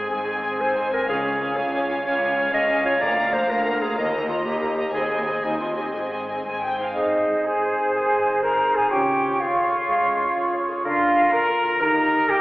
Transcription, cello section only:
0.12 0.55 G#2 soft
0.60 1.03 G#2 soft
1.09 1.51 C#2 medium
1.58 2.00 C#2 medium
2.05 2.48 C#2 medium
2.53 2.96 C#2 medium
3.01 3.44 D2 medium
3.49 3.92 D2 medium
3.97 4.40 D#2 medium
4.45 4.88 D#2 medium
4.93 5.37 D#2 medium
5.43 5.88 D#2 soft
5.93 6.39 G#2 soft
6.45 6.90 G#2 soft

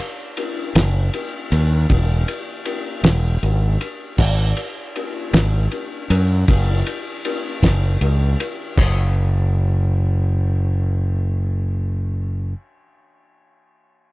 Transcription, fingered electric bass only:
0.75 1.09 F#1 medium
1.52 1.85 D#2 medium
1.90 2.23 E1 loud
3.03 3.37 E1 medium
3.43 3.76 G#1 medium
4.18 4.52 G#1 loud
5.33 5.67 G#1 medium
6.10 6.43 F#2 medium
6.48 6.81 F#1 loud
7.62 7.96 F#1 medium
8.01 8.34 C#2 medium
8.78 12.53 F#1 loud

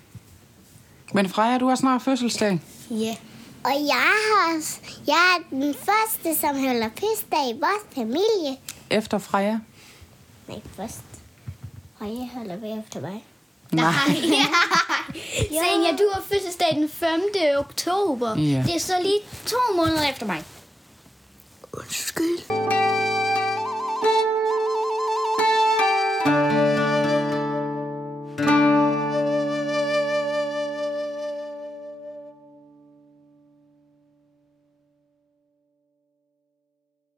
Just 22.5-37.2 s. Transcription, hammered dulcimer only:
22.50 23.62 D4 medium
22.50 22.66 G4 medium
22.50 24.02 A4 medium
22.67 25.81 G4 medium
24.02 25.38 A4 medium
25.38 28.31 A4 loud
26.25 28.46 D4 medium
28.46 32.27 D4 loud

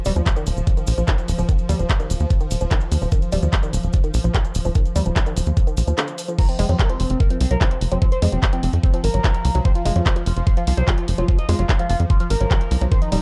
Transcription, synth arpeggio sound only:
0.06 0.13 G3 loud
0.16 0.23 F3 medium
0.37 0.46 D#3 medium
0.77 0.84 D#3 medium
0.98 1.05 F3 medium
1.08 1.18 D#3 medium
1.39 1.45 F3 medium
1.49 1.58 D#3 medium
1.69 1.76 G3 loud
1.79 1.86 F3 medium
2.00 2.09 D#3 medium
2.41 2.48 D#3 medium
2.61 2.68 F3 medium
2.71 2.81 D#3 medium
3.02 3.09 F3 medium
3.12 3.22 D#3 medium
3.32 3.39 G3 loud
3.43 3.50 F3 medium
3.63 3.73 D#3 medium
4.04 4.11 D#3 medium
4.24 4.31 F3 medium
4.34 4.44 D#3 medium
4.65 4.72 F3 medium
4.75 4.85 D#3 medium
4.96 5.03 G3 loud
5.06 5.13 F3 medium
5.26 5.36 D#3 medium
5.67 5.74 D#3 medium
5.88 5.95 F3 medium
5.98 6.05 D3 loud
6.28 6.35 F3 medium
6.39 6.48 F3 medium
6.59 6.66 G#3 loud
6.69 6.76 F#3 medium
6.90 6.99 F3 medium
7.30 7.37 F3 medium
7.51 7.58 F#3 medium
7.61 7.71 F3 medium
7.92 7.99 F#3 medium
8.02 8.11 F3 medium
8.22 8.29 G#3 loud
8.32 8.39 F#3 medium
8.53 8.62 F3 medium
8.94 9.01 F3 medium
9.14 9.21 F#3 medium
9.24 9.34 F3 medium
9.55 9.62 F#3 medium
9.65 9.75 F3 medium
9.85 9.92 G#3 loud
9.96 10.03 F#3 medium
10.16 10.26 F3 medium
10.57 10.64 F3 medium
10.77 10.84 F#3 medium
10.88 10.97 F3 medium
11.18 11.25 F#3 medium
11.28 11.38 F3 medium
11.49 11.56 G#3 loud
11.59 11.66 F#3 medium
11.79 11.89 F3 medium
12.20 12.27 F3 medium
12.41 12.48 F#3 medium
12.51 12.60 F3 medium
12.81 12.88 F#3 medium
12.92 13.01 D#3 medium
13.12 13.19 G3 loud

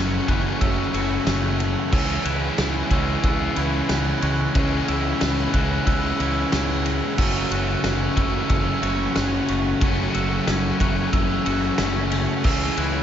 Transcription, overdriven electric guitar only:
0.00 0.26 F#2 medium
0.00 0.26 C#3 medium
0.00 0.27 F#3 medium
0.00 0.27 A3 loud
0.00 0.28 C#4 medium
0.28 1.91 F#2 medium
0.28 1.91 C#3 medium
0.28 1.91 F#3 medium
0.28 1.91 A3 medium
0.28 1.93 C#4 medium
1.92 2.93 C#3 medium
1.92 2.92 E3 loud
1.92 2.91 G#3 loud
1.92 2.90 C#4 loud
2.90 4.53 C#3 medium
2.90 4.55 E3 medium
2.90 4.53 G#3 loud
2.90 4.57 C#4 medium
4.55 5.52 C#3 loud
4.55 5.54 E3 loud
4.55 5.52 G#3 loud
4.55 5.53 C#4 loud
5.53 7.17 C#3 medium
5.53 7.18 E3 medium
5.53 7.16 G#3 medium
5.53 7.19 C#4 medium
7.17 8.17 F#2 loud
7.17 8.15 C#3 medium
7.17 8.16 F#3 loud
7.17 8.16 A3 loud
7.17 8.15 C#4 loud
8.16 9.79 F#2 medium
8.16 9.80 C#3 medium
8.16 9.79 F#3 medium
8.16 9.79 A3 medium
8.16 9.82 C#4 medium
9.81 10.78 F#2 medium
9.81 10.78 C#3 medium
9.81 10.78 F#3 loud
9.81 10.79 A3 loud
9.81 10.80 C#4 loud
10.80 12.44 F#2 medium
10.80 12.43 C#3 medium
10.80 12.43 F#3 medium
10.80 12.43 A3 medium
10.80 12.46 C#4 medium
12.44 13.03 C#3 medium
12.44 13.03 E3 loud
12.44 13.03 G#3 loud
12.44 13.03 C#4 loud

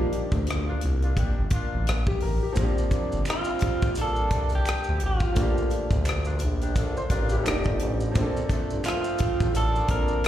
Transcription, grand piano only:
0.00 2.51 F3 medium
0.00 2.52 A#3 soft
0.00 2.53 D4 medium
0.00 2.55 D#4 soft
0.00 1.86 G4 medium
2.08 2.22 G4 medium
2.22 2.42 A#4 medium
2.43 2.61 G4 medium
2.53 5.30 F3 medium
2.53 5.31 A#3 medium
2.57 5.32 C4 medium
2.57 5.34 D4 medium
2.62 5.35 G4 medium
5.32 7.40 F3 medium
5.32 7.41 A3 soft
5.38 7.42 A#3 medium
5.38 7.43 D4 soft
5.42 6.76 G4 medium
6.77 6.96 A4 soft
6.97 7.11 C5 medium
7.12 7.31 A#4 medium
7.32 7.48 G4 medium
7.44 8.10 F3 medium
7.44 8.15 A3 medium
7.44 8.16 D4 medium
7.48 8.16 D#4 medium
7.48 8.17 G4 medium
8.11 9.84 F3 medium
8.11 9.85 A#3 medium
8.16 9.87 C4 medium
8.16 9.88 D4 medium
8.21 9.89 A4 medium
9.88 10.27 F3 soft
9.88 10.27 A#3 soft
9.88 10.27 C4 soft
9.88 10.27 D4 soft
9.93 9.99 A4 soft
9.99 10.27 A#4 soft

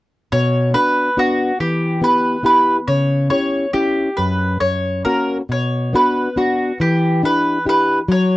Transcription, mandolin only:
0.32 0.72 C#5 medium
0.74 1.19 B4 medium
1.19 1.58 F#4 medium
1.60 2.00 G4 medium
2.04 2.43 B4 medium
2.46 2.76 B4 medium
2.88 3.27 C#5 loud
3.30 3.70 C#5 medium
3.73 4.18 G4 medium
4.17 4.57 B4 medium
4.60 5.04 C#5 medium
5.05 5.36 A#4 medium
5.52 5.95 C#5 medium
5.96 6.35 B4 medium
6.37 6.77 F#4 medium
6.81 7.21 G4 medium
7.25 7.64 B4 medium
7.69 7.98 B4 medium
8.12 8.37 C#5 medium

